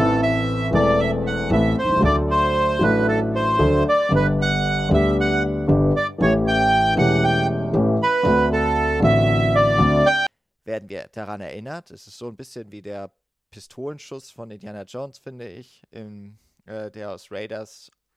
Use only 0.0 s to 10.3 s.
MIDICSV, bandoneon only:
0, 0, Header, 1, 2, 480
1, 0, Start_track
1, 0, Tempo, 521286
1, 1865, Time_signature, 4, 2, 24, 8
1, 5238, Tempo, 513259
1, 9520, End_track
2, 0, Start_track
2, 0, Title_t, "Bandoneon"
2, 0, Program_c, 0, 23
2, 0, Note_on_c, 0, 69, 74
2, 192, Note_off_c, 0, 69, 0
2, 208, Note_on_c, 0, 76, 77
2, 643, Note_off_c, 0, 76, 0
2, 687, Note_on_c, 0, 74, 68
2, 918, Note_on_c, 0, 76, 75
2, 923, Note_off_c, 0, 74, 0
2, 1023, Note_off_c, 0, 76, 0
2, 1167, Note_on_c, 0, 78, 66
2, 1380, Note_off_c, 0, 78, 0
2, 1406, Note_on_c, 0, 76, 68
2, 1619, Note_off_c, 0, 76, 0
2, 1645, Note_on_c, 0, 72, 65
2, 1858, Note_off_c, 0, 72, 0
2, 1886, Note_on_c, 0, 74, 70
2, 1989, Note_off_c, 0, 74, 0
2, 2125, Note_on_c, 0, 72, 69
2, 2610, Note_off_c, 0, 72, 0
2, 2610, Note_on_c, 0, 71, 57
2, 2823, Note_off_c, 0, 71, 0
2, 2840, Note_on_c, 0, 69, 61
2, 2945, Note_off_c, 0, 69, 0
2, 3089, Note_on_c, 0, 72, 60
2, 3531, Note_off_c, 0, 72, 0
2, 3579, Note_on_c, 0, 74, 60
2, 3793, Note_off_c, 0, 74, 0
2, 3828, Note_on_c, 0, 71, 62
2, 3929, Note_off_c, 0, 71, 0
2, 4067, Note_on_c, 0, 78, 70
2, 4502, Note_off_c, 0, 78, 0
2, 4550, Note_on_c, 0, 76, 63
2, 4759, Note_off_c, 0, 76, 0
2, 4793, Note_on_c, 0, 78, 66
2, 5000, Note_off_c, 0, 78, 0
2, 5494, Note_on_c, 0, 74, 62
2, 5598, Note_off_c, 0, 74, 0
2, 5737, Note_on_c, 0, 73, 68
2, 5840, Note_off_c, 0, 73, 0
2, 5975, Note_on_c, 0, 79, 84
2, 6410, Note_off_c, 0, 79, 0
2, 6451, Note_on_c, 0, 78, 72
2, 6689, Note_off_c, 0, 78, 0
2, 6689, Note_on_c, 0, 79, 69
2, 6905, Note_off_c, 0, 79, 0
2, 7423, Note_on_c, 0, 71, 69
2, 7856, Note_off_c, 0, 71, 0
2, 7892, Note_on_c, 0, 69, 72
2, 8331, Note_off_c, 0, 69, 0
2, 8373, Note_on_c, 0, 76, 77
2, 8852, Note_on_c, 0, 74, 69
2, 8858, Note_off_c, 0, 76, 0
2, 9327, Note_on_c, 0, 79, 85
2, 9338, Note_off_c, 0, 74, 0
2, 9520, Note_off_c, 0, 79, 0
2, 9520, End_track
0, 0, End_of_file